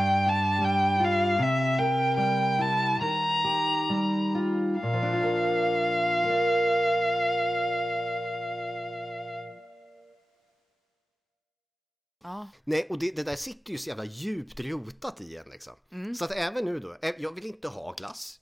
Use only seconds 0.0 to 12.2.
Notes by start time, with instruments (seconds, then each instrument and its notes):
Already playing: steel-string acoustic guitar G2 G3, violin G5
0.26 steel-string acoustic guitar G4, violin A5
0.61 steel-string acoustic guitar G3, violin G5
1.00 steel-string acoustic guitar F4
1.04 violin F5
1.39 steel-string acoustic guitar C3
1.43 violin E5
1.79 steel-string acoustic guitar A#4, violin G5
2.17 steel-string acoustic guitar G3, violin G5
2.59 steel-string acoustic guitar E4, violin A5
3.01 steel-string acoustic guitar D#3, violin A#5
3.44 steel-string acoustic guitar G4
3.90 steel-string acoustic guitar G3
4.35 steel-string acoustic guitar F4
4.80 steel-string acoustic guitar A#2, violin F5
4.93 steel-string acoustic guitar F3
5.03 steel-string acoustic guitar D4
5.13 steel-string acoustic guitar F4
5.23 steel-string acoustic guitar A#4
6.24 steel-string acoustic guitar A#4
6.30 steel-string acoustic guitar D5